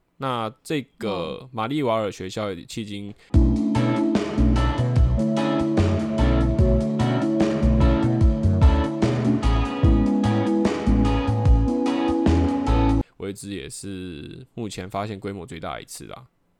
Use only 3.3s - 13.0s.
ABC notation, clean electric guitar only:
X:1
M:4/4
L:1/16
Q:"Swing 16ths" 1/4=74
K:Bdor
V:1 name="Clean electric guitar"
z2 [CDEA] z3 [CDEA] z3 [CDEG] z3 [CDEA] z | z2 [CDEF] z3 [CDEA] z3 [CDEA] z3 [B,CG]2- | [B,CG]2 [B,CG] z3 [B,CG] z3 [B,CG] z3 [B,CA] z |]